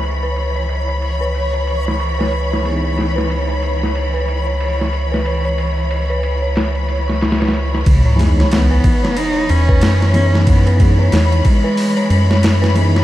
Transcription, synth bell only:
X:1
M:4/4
L:1/16
Q:"Swing 16ths" 1/4=92
K:C#m
V:1 name="Synth bell"
z B z c z c z B z c z c z B z c | z c z B z c z c z B z c z c z B | z c z c z B z c z c z c' z B z c | z c z c z B z c z c z B z c z c |
z B z c z c z B z c z c z B z c |]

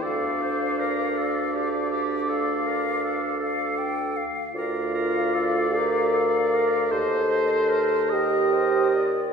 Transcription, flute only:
X:1
M:12/8
L:1/8
Q:3/8=52
K:Dm
V:1 name="Flute"
f4- f z f3 f g f | [K:Bb] f6 e3 e c d |]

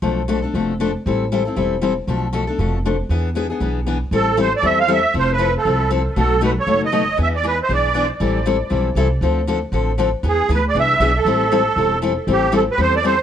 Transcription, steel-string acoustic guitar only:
X:1
M:4/4
L:1/8
Q:"Swing" 1/4=235
K:Am
V:1 name="Steel-string acoustic guitar"
[B,,F,A,DA] z [B,,F,A,DA] [A,DA] [B,,F,A,DA] z [B,,F,A,DA] z | [E,G,CEA] z [E,G,CEA] [CEA] [E,G,CEA] z [E,G,CEA] z | [B,,F,A,DA] z [B,,F,A,DA] [A,DA] [B,,F,A,DA] z [B,,F,A,DA] z | [E,B,D^G] z [E,B,DG] [B,DG] [E,B,DG] z [E,B,DG] z |
[E,G,CEA] z [E,G,CEA] z [E,G,CEA] z [E,G,CEA] z | [F,CEA] z [F,CEA] z [F,CEA] z [F,CEA] z | [B,,^F,A,^D^F] z [B,,F,A,DF] z [B,,F,A,DF] z [B,,F,A,DF] z | [E,B,D^G] z [E,B,DG] z [E,B,DG] z [E,B,DG] z |
[E,G,CEA] z [E,G,CEA] z [E,G,CEA] z [E,G,CEA] z | [D,F,CDA] z [D,F,CDA] z [D,F,CDA] z [D,F,CDA] z | [E,B,D^G] z [E,B,DG] z [E,B,DG] z [E,B,DG] z | [E,G,CEA] z [E,G,CEA] z [E,G,CEA] z [E,G,CEA] z |
[E,G,CEA] z [E,G,CEA] z [E,G,CEA] z [E,G,CEA] z |]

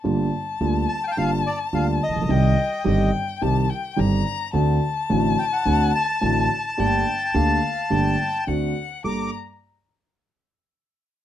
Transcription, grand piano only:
X:1
M:4/4
L:1/16
Q:1/4=107
K:Gm
V:1 name="Grand piano" clef=bass
[G,,,G,,D,G,B,F]2 z2 [D,,D,G,B,F]2 z2 [G,,,G,,D,G,B,F]2 z2 [D,,D,G,B,F]2 z/2 A,,,/2 B,,,/2 =B,,,/2 | [C,,C,E,G,CG]2 z2 [G,,,G,,E,G,CG]2 z2 [C,,C,E,G,CG]2 z2 [G,,,G,,E,G,CG]2 z2 | [D,,D,A,C^F]2 z2 [A,,,A,,D,A,CF]2 z2 [D,,D,A,CF]2 z2 [A,,,A,,D,A,CF]2 z2 | [G,,,G,,D,A,B,G]2 z2 [D,,D,A,B,G]2 z2 [G,,,G,,D,A,B,G]2 z2 [D,,D,A,C^F]2 z2 |
[G,,B,GA]2 z12 z2 |]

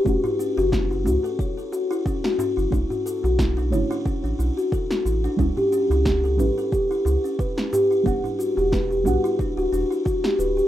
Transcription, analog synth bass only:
X:1
M:4/4
L:1/16
Q:"Swing 16ths" 1/4=90
K:Edor
V:1 name="Analog synth bass" clef=bass
F,,, z2 F,,,3 C,, z8 F,,, | B,,, z2 B,,,3 F,,, z2 A,,, B,,, z3 A,,, z | C,, z2 C,,3 A,,, z3 C,, z4 z | E,,, z2 E,,,3 B,,, z2 D,,, E,,, z3 D,,, z |]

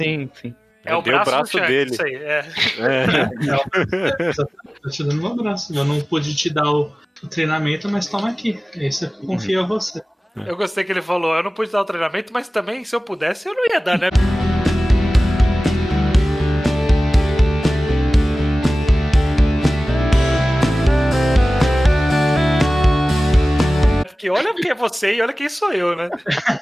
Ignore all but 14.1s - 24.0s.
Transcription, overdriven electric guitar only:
X:1
M:4/4
L:1/8
Q:1/4=121
K:Dmix
V:1 name="Overdriven electric guitar" clef=bass
[E,,E,G,E] E, E G, E, E G, E, | D, D, D A, D, D A, D, | D, D, D A, D, D A, D, | [C,E,G,CE]4- [C,E,G,CE] [C,E,G,CE] [C,E,G,CE] [D,A,DF]- |
[D,A,DF]4 [D,A,DF] [D,A,DF]2 z |]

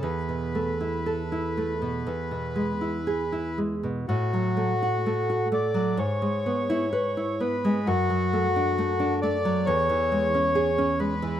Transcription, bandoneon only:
X:1
M:4/4
L:1/8
Q:1/4=63
K:Emix
V:1 name="Bandoneon"
B6- B z | F3 d c3 B | F3 d c3 B |]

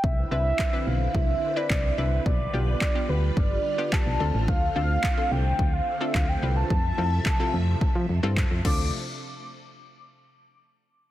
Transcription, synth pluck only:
X:1
M:4/4
L:1/16
Q:1/4=108
K:C
V:1 name="Synth pluck"
z2 [CDEB]2 z [CDEB]3 z3 [CDEB]2 z [CDEB]2 | z2 [B,DFG]2 z [B,DFG]3 z3 [B,DFG]2 z [CDFA]2- | [CDFA] z [CDFA]2 z [CDFA]3 z3 [CDFA]2 z [CDFB]2 | z2 [CEFA]2 z [CEFA]3 z3 [CEFA]2 z [CDFA]2 |
z16 |]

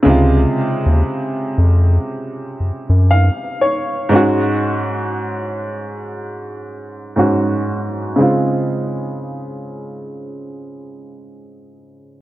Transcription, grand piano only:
X:1
M:4/4
L:1/8
Q:"Swing 16ths" 1/4=59
K:Db
V:1 name="Grand piano"
z6 f d | z8 | z8 |]
V:2 name="Grand piano" clef=bass
[C,D,A,F]8 | [A,,A,DG]6 [A,,A,DG]2 | [D,A,CF]8 |]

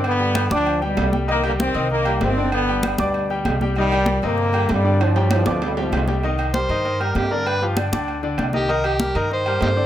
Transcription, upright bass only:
X:1
M:4/4
L:1/8
Q:1/4=194
K:Cm
V:1 name="Upright bass" clef=bass
G,,3 D,,3 C,,2- | C,,3 C,,3 G,,,2- | G,,,3 D,,3 C,,2- | C,,3 G,,3 G,,2- |
G,,3 D,,3 C,,2- | C,,3 G,,3 G,,2- | G,,3 D,,3 C,,2- | C,,3 G,,3 G,,2 |]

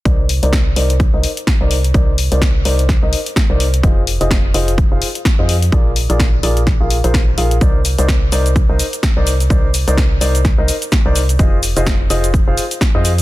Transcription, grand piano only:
X:1
M:4/4
L:1/16
Q:"Swing 16ths" 1/4=127
K:Cm
V:1 name="Grand piano"
[EBcd] z2 [EBcd] z2 [EBcd] z2 [EBce] z3 [EBcd] z2 | [EBcd] z2 [EBcd] z2 [EBcd] z2 [EBce] z3 [EBcd] z2 | [FAce] z2 [FAce] z2 [FAce] z2 [FAcf] z3 [FAce] z2 | [FABd] z2 [FABd] z2 [FABd] z2 [FABf] z [FABc] z2 [FABf] z |
[EBcd] z2 [EBcd] z2 [EBcd] z2 [EBce] z3 [EBcd] z2 | [EBcd] z2 [EBcd] z2 [EBcd] z2 [EBce] z3 [EBcd] z2 | [FAce] z2 [FAce] z2 [FAce] z2 [FAcf] z3 [FAce] z2 |]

